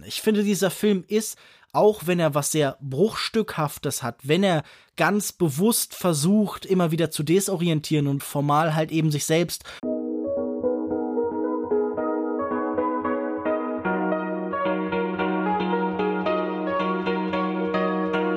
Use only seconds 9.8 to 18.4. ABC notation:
X:1
M:4/4
L:1/16
Q:1/4=112
K:G#dor
V:1 name="Analog synth lead"
d z2 c2 z B z3 A z B z G z | d z2 c2 z B z c z2 d z4 | d z2 c2 z A z3 G z A z G z | d z2 c2 z A z c z2 d z4 |]
V:2 name="Soft synth lead"
z16 | z16 | z16 | z8 z2 A6 |]
V:3 name="Tine electric piano"
[B,DGA]3 z [B,DGA]2 [B,DGA]2 [B,DGA]2 z [B,DGA]2 z [B,DGA]2 | [B,DGA]3 z [B,DGB]2 [B,DGB]2 [B,DGB]2 z [B,DGA]2 z [F,DEFA]2- | [F,DEFA]3 z [F,DEFA]2 [F,DEFA]2 [F,DEFA]2 z [F,DEFA]2 z [F,DEFA]2 | [F,DEFA]3 z [F,DEFA]2 [F,DEFA]2 [F,DEFA]2 z [F,DEFc]2 z [F,DEFA]2 |]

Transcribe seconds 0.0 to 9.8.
Ich finde, dieser Film ist auch wenn er was sehr Bruchstückhaftes hat, wenn er ganz bewusst versucht, immer wieder zu desorientieren und formal halt eben sich selbst